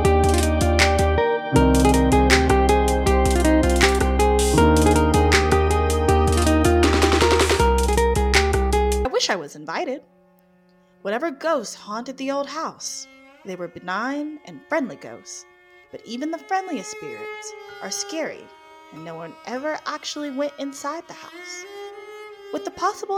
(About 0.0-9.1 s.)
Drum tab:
HH |x-----------x--x--x--x--x-----------x-----------x-----------x-----------------------------------|x-----------x--x--x--x--x-----------x-----------x-----------x-----------x-----------x-----------|x-----------x--x--x--x--x-----------x---x---x---x---x---x---x-----------x-----------o-----------|x-----------x--x--x--x--x-----------x-----------x-----------x-----------x-----------x-----------|
CP |------------------------------------------------x-----------------------------------------------|------------------------------------------------x-----------------------------------------------|------------------------------------------------x-----------------------------------------------|------------------------------------------------x-----------------------------------------------|
SD |------------------------------------------------------------------------------------------------|------------------------------------------------------------r-----------------------------------|------------------------------------------------------------r-----------------------------------|------------------------------------------------------------r-----------------------------------|

HH |x-----------x--x--x--x--x-----------x-----------x-----------x-----------x-----------o-----------|x-----------x--x--x--x--x-----------x-----------x-----------x-----------x-----------x-----------|
CP |------------------------------------------------------------------------------------------------|------------------------------------------------x-----------------------------------------------|
SD |------------------------------------------------o-----o-----o-----o-----o-----o-----o-----o-----|------------------------------------------------------------r-----------------------------------|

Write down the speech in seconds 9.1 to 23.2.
wish I was invited. Whatever ghosts haunted the old house, they were benign and friendly ghosts, but even the friendliest spirits are scary, and no one ever actually went inside the house with the possible